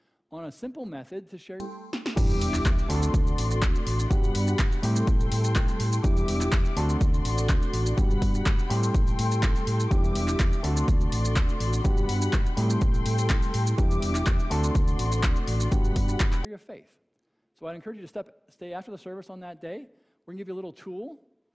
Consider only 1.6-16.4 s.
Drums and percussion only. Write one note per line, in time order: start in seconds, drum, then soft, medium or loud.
1.93 snare medium
2.06 snare medium
2.17 kick loud
2.17 crash loud
2.17 shaker medium
2.30 shaker soft
2.41 open hi-hat loud
2.54 clap soft
2.54 shaker medium
2.66 kick loud
2.66 clap loud
2.66 shaker medium
2.79 shaker soft
2.90 open hi-hat loud
3.03 shaker medium
3.14 kick loud
3.14 shaker medium
3.27 shaker soft
3.38 open hi-hat loud
3.51 shaker medium
3.62 kick loud
3.62 clap loud
3.62 shaker medium
3.75 shaker soft
3.87 open hi-hat loud
3.99 shaker medium
4.11 kick loud
4.11 shaker medium
4.24 shaker soft
4.35 open hi-hat loud
4.48 shaker medium
4.59 kick loud
4.59 clap loud
4.59 shaker medium
4.72 shaker soft
4.83 open hi-hat loud
4.96 shaker medium
5.07 kick loud
5.07 shaker medium
5.20 shaker soft
5.32 open hi-hat loud
5.44 shaker medium
5.56 kick loud
5.56 clap loud
5.56 shaker medium
5.68 shaker soft
5.80 open hi-hat loud
5.93 shaker medium
6.04 kick loud
6.04 shaker medium
6.17 shaker soft
6.28 open hi-hat loud
6.41 clap soft
6.41 shaker medium
6.52 kick loud
6.52 clap loud
6.52 shaker medium
6.65 shaker soft
6.77 open hi-hat loud
6.90 shaker medium
7.01 kick loud
7.01 shaker medium
7.14 shaker soft
7.25 open hi-hat loud
7.38 shaker medium
7.49 kick loud
7.49 clap loud
7.49 shaker medium
7.62 shaker soft
7.74 open hi-hat loud
7.86 shaker medium
7.98 kick loud
7.98 shaker medium
8.11 shaker soft
8.22 kick medium
8.22 open hi-hat loud
8.35 shaker medium
8.46 kick loud
8.46 clap loud
8.46 shaker medium
8.59 shaker soft
8.70 open hi-hat loud
8.83 shaker medium
8.94 kick loud
8.94 shaker medium
9.07 shaker soft
9.19 open hi-hat loud
9.32 shaker medium
9.43 kick loud
9.43 clap loud
9.43 shaker medium
9.56 shaker soft
9.67 open hi-hat loud
9.80 shaker medium
9.91 kick loud
9.91 shaker medium
10.04 shaker soft
10.15 open hi-hat loud
10.28 clap soft
10.28 shaker medium
10.40 kick loud
10.40 clap loud
10.40 shaker medium
10.53 shaker soft
10.64 open hi-hat loud
10.77 shaker medium
10.88 kick loud
10.88 shaker medium
11.01 shaker soft
11.12 open hi-hat loud
11.25 shaker medium
11.36 kick loud
11.36 clap loud
11.36 shaker medium
11.49 shaker soft
11.60 open hi-hat loud
11.73 shaker medium
11.85 kick loud
11.85 shaker medium
11.97 shaker soft
12.09 open hi-hat loud
12.22 shaker medium
12.33 kick loud
12.33 clap loud
12.33 shaker medium
12.46 shaker soft
12.57 open hi-hat loud
12.70 shaker medium
12.82 kick loud
12.82 shaker medium
12.94 shaker soft
13.06 open hi-hat loud
13.18 shaker medium
13.30 kick loud
13.30 clap loud
13.30 shaker medium
13.43 shaker soft
13.54 open hi-hat loud
13.67 shaker medium
13.78 kick loud
13.78 shaker medium
13.91 shaker soft
14.02 open hi-hat loud
14.15 clap soft
14.15 shaker medium
14.27 kick loud
14.27 clap loud
14.27 shaker medium
14.40 shaker soft
14.51 open hi-hat loud
14.64 shaker medium
14.75 kick loud
14.75 shaker medium
14.88 shaker soft
14.99 open hi-hat loud
15.12 shaker medium
15.23 kick loud
15.23 clap loud
15.23 shaker medium
15.36 shaker soft
15.48 open hi-hat loud
15.60 shaker medium
15.72 kick loud
15.72 shaker medium
15.85 shaker soft
15.96 kick medium
15.96 open hi-hat loud
16.09 shaker medium
16.20 kick loud
16.20 clap loud
16.20 shaker medium
16.33 clap soft
16.33 shaker soft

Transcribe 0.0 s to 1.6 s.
on a simple method to share